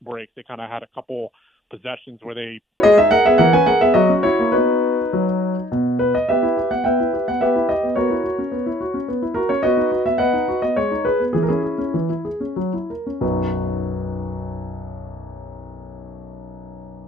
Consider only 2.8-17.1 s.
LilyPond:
\new Staff \with { instrumentName = "Grand piano" } { \time 3/4 \key b \major \tempo 4 = 104 << { <gis' dis''>16 <gis' e''>16 <ais' fis''>16 <gis' e''>16 <ais' fis''>16 <b' gis''>16 <ais' fis''>16 <gis' e''>16 <fis' dis''>8 <e' cis''>8 | <dis' b'>2 r8 b'16 dis''16 | <g' b' e''>8. fis''16 <b' e'' g''>8. fis''16 <g' b' e''>8 dis''8 | <fis' ais' cis''>2 r8 ais'16 cis''16 |
<fis' b' dis''>8. e''16 <b' dis'' fis''>8. dis''16 cis''8 b'8 | gis'32 ais'32 <cis' e' gis'>4.~ <cis' e' gis'>16 r4 | <b,, fis, fis b dis' fis' b'>2.~ | <b,, fis, fis b dis' fis' b'>2. | } \\ { gis16 dis'16 gis'16 b16 e16 cis'16 gis'16 b16 fis16 cis'16 fis'16 ais16 | <b fis'>4 fis4 b,4 | b16 e'16 g'16 b16 b16 e'16 g'16 b16 b16 e'16 g'16 b16 | b16 e'16 fis'16 cis'16 b16 e'16 fis'16 cis'16 b16 e'16 fis'16 cis'16 |
b16 dis'16 fis'16 b16 b16 dis'16 fis'16 b16 gis16 dis'16 gis'16 b16 | e16 r16 gis'16 cis'16 e16 e'16 gis'16 cis'16 fis16 e'16 ais'16 cis'16 | r2. | r2. | } >> }